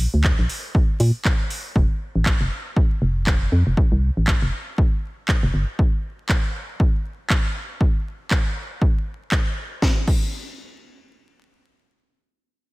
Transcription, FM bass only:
0.14 D2
0.39 A#1
1.00 A#2
1.76 F1
2.15 A1
2.41 F1
3.02 F1
3.52 F2
3.67 F1
3.92 C2
4.17 A1
4.42 F1
5.43 F1
5.54 G1

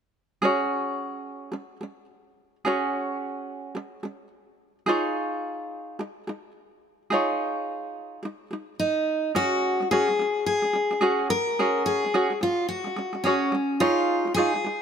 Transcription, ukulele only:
0.42 C#4 F#4 G#4 C#5
1.52 C#4 G#4
1.81 C#4 G#4
2.65 C#4 F#4 G#4 C#5
3.75 C#4 G#4
4.03 C#4 G#4
4.86 D#4 F4 G#4 C#5
5.99 D#4 G#4
6.27 D#4 G#4
7.10 D#4 F4 G#4 C#5
8.23 D#4 G#4
8.51 D#4 G#4
9.35 C#4 F#4 G#4 C#5
9.80 C#4 G#4
9.91 C#4 F#4 G#4 C#5
10.08 C#4 G#4
10.19 C#4 G#4
10.62 C#4 G#4
10.73 C#4 G#4
10.91 C#4 G#4
11.01 C#4 F#4 G#4 C#5
11.30 C#4 G#4
11.59 C#4 F#4 G#4 C#5
12.04 C#4 G#4
12.14 C#4 F#4 G#4 C#5
12.30 C#4 G#4
12.41 C#4 G#4
12.84 C#4 G#4
12.96 C#4 G#4
13.13 C#4 G#4
13.25 C#4 F#4 G#4 C#5
13.52 C#4 G#4
13.80 D#4 F4 G#4 C#5
14.25 D#4 G#4
14.37 D#4 F4 G#4 C#5
14.64 D#4 G#4

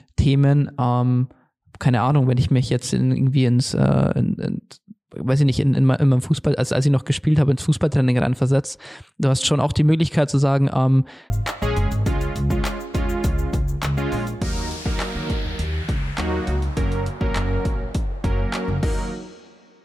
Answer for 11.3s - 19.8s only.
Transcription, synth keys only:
11.62 G#3 C#4 G#4
12.06 G#3 C#4 F4
12.50 G#3 C#4 F4
12.94 G#3 C#4 F4
13.97 G#3 C#4 F4
14.41 F#3 A#3 D#4 A#4
14.85 F#3 A#3 D#4 A#4
16.18 F#3 A#3 D#4 F#4
16.77 F#3 A#3 C#4 A#4
17.21 F#3 A#3 C#4 A#4
18.24 F#3 A#3 C#4 A#4
18.83 F#3 A#3 D#4 A#4

